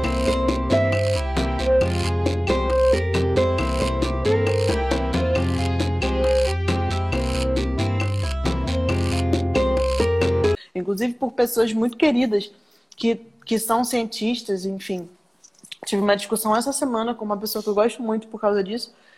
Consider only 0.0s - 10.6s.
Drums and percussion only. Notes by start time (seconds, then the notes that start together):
0.04 high bongo, long guiro, claves
0.48 high bongo, short guiro
0.70 high bongo, short guiro
0.92 high bongo, long guiro, claves
1.15 high bongo
1.37 high bongo, low bongo, short guiro
1.59 high bongo, short guiro
1.81 high bongo, long guiro, claves
2.26 high bongo, short guiro
2.47 short guiro, claves
2.70 high bongo, long guiro
3.14 high bongo, low bongo, short guiro, claves
3.36 short guiro
3.58 high bongo, long guiro, claves
4.02 high bongo, short guiro
4.25 high bongo, short guiro
4.47 high bongo, long guiro, claves
4.69 high bongo
4.91 high bongo, short guiro
5.13 low bongo, short guiro
5.35 high bongo, long guiro, claves
5.80 high bongo, short guiro
6.02 short guiro, claves
6.24 high bongo, long guiro
6.68 high bongo, low bongo, short guiro, claves
6.91 short guiro
7.12 high bongo, long guiro, claves
7.56 high bongo, short guiro
7.79 high bongo, short guiro
8.00 high bongo, long guiro, claves
8.23 high bongo
8.45 high bongo, low bongo, short guiro
8.68 high bongo, short guiro
8.89 high bongo, long guiro, claves
9.33 high bongo, short guiro
9.55 short guiro, claves
9.77 high bongo, long guiro
10.22 high bongo, low bongo, short guiro, claves
10.44 short guiro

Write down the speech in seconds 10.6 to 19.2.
inclusive por pessoas muito queridas que, que são cientistas, enfim. Tive uma discussão essa semana com uma pessoa que eu gosto muito por causa disso.